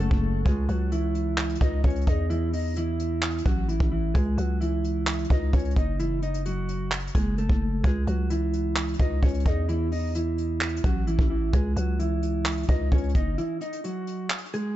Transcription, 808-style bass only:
0.11 0.44 F#1 loud
0.46 0.68 C#2 loud
0.69 1.57 C#2 loud
1.61 1.83 C#2 loud
1.84 2.06 C#2 loud
2.07 3.42 E2 loud
3.46 3.79 A1 loud
3.80 4.14 A1 loud
4.15 4.37 C#2 loud
4.38 5.27 C#2 loud
5.30 5.52 C#2 loud
5.53 5.76 C#2 loud
5.76 7.11 F#1 loud
7.15 7.48 F#1 loud
7.49 7.83 F#1 loud
7.84 8.06 C#2 loud
8.07 8.96 C#2 loud
9.00 9.22 C#2 loud
9.23 9.45 C#2 loud
9.46 10.80 E2 loud
10.84 11.17 A1 loud
11.19 11.52 A1 loud
11.53 11.76 C#2 loud
11.76 12.65 C#2 loud
12.69 12.91 C#2 loud
12.92 13.14 C#2 loud
13.15 13.37 F#1 loud

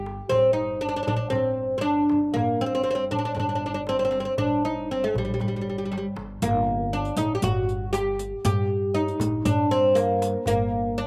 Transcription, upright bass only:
0.00 0.19 G1 medium
0.32 0.98 G1 medium
1.08 1.30 A#1 medium
1.35 2.01 G1 medium
2.12 2.33 G1 medium
2.36 3.02 G1 medium
3.13 3.35 G1 medium
3.38 4.26 G1 medium
4.39 5.05 G1 medium
5.14 5.37 A#1 medium
5.39 6.06 G1 medium
6.16 6.38 G1 medium
6.42 7.08 G1 loud
7.18 7.40 G1 medium
7.44 8.32 G1 loud
8.45 9.11 G2 medium
9.20 9.42 G1 medium
9.46 10.34 G2 medium
10.47 11.06 G1 loud

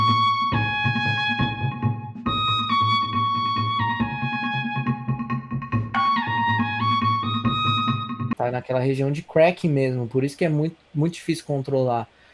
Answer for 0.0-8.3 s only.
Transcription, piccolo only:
0.00 0.55 C#6 loud
0.54 2.06 G#5 medium
2.26 2.71 D#6 medium
2.70 3.13 C#6 medium
3.13 3.81 C#6 medium
3.79 3.94 A#5 medium
3.94 4.02 A#5 soft
4.01 5.30 G#5 medium
5.95 6.18 C#6 medium
6.16 6.24 A#5 medium
6.22 6.28 G#5 medium
6.27 6.60 A#5 medium
6.58 6.82 G#5 medium
6.80 7.02 C#6 medium
7.02 7.25 C#6 medium
7.23 7.44 D#6 medium
7.45 8.05 D#6 medium

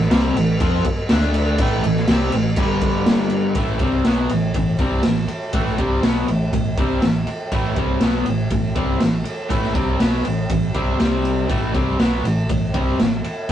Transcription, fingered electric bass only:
0.10 0.33 C2 loud
0.34 0.58 A1 medium
0.60 0.83 F2 loud
1.10 1.55 D2 medium
1.58 1.81 A1 loud
1.83 2.06 A1 medium
2.07 2.31 C2 loud
2.33 2.56 A1 medium
2.57 3.52 G1 loud
3.56 3.79 A1 medium
3.80 4.03 C2 medium
4.05 4.28 B1 medium
4.30 4.53 A1 medium
4.54 4.78 A1 medium
4.79 5.02 C2 medium
5.05 5.28 A1 medium
5.30 muted fingered electric bass stroke soft
5.53 5.77 A1 loud
5.78 6.01 C2 medium
6.03 6.26 B1 medium
6.27 6.51 A1 medium
6.53 6.76 A1 medium
6.78 7.01 C2 medium
7.03 7.26 A1 medium
7.28 muted fingered electric bass stroke soft
7.52 7.75 A1 medium
7.76 8.00 C2 loud
8.01 8.24 B1 medium
8.26 8.49 A1 medium
8.51 8.74 A1 medium
8.75 8.99 C2 medium
9.01 9.24 A1 medium
9.26 muted fingered electric bass stroke soft
9.50 9.73 A1 medium
9.75 9.98 C2 medium
10.00 10.23 B1 medium
10.25 10.48 A1 medium
10.50 10.73 A1 medium
10.74 10.98 C2 medium
11.00 11.46 C2 medium
11.49 11.73 A1 medium
11.75 11.98 C2 medium
11.99 12.22 B1 medium
12.24 12.47 A1 medium
12.50 12.73 A1 medium
12.74 12.97 C2 medium
12.99 13.22 A1 medium
13.24 muted fingered electric bass stroke soft

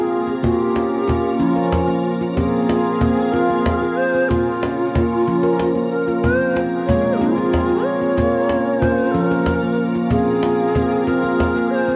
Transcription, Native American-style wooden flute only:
0.00 0.39 G#4 medium
0.43 0.62 F#4 medium
0.62 1.41 G4 medium
1.40 1.51 E4 medium
1.51 2.13 F4 medium
2.35 3.33 G#4 medium
3.31 3.98 A#4 medium
3.97 4.31 C5 medium
4.29 5.90 F4 medium
5.90 6.21 A#4 medium
6.22 6.58 C5 medium
6.87 7.21 C#5 medium
7.19 7.86 F4 loud
7.84 8.83 C#5 loud
8.81 9.13 C5 medium
9.11 9.25 A4 medium
9.25 9.85 A#4 medium
10.11 11.04 G#4 medium
11.06 11.72 A#4 medium
11.71 11.76 C#5 medium
11.75 11.95 C5 medium

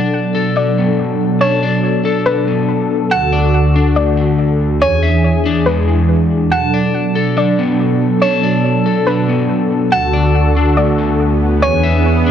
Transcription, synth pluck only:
0.00 0.11 F#5 loud
0.56 1.37 D5 medium
1.41 1.81 C#5 medium
2.26 3.07 B4 medium
3.11 3.51 F#5 loud
3.96 4.77 D5 medium
4.82 5.22 C#5 loud
5.66 6.47 B4 medium
6.51 6.92 F#5 loud
7.37 8.18 D5 medium
8.22 8.62 C#5 medium
9.07 9.88 B4 medium
9.92 10.32 F#5 loud
10.77 11.58 D5 medium
11.62 12.02 C#5 loud

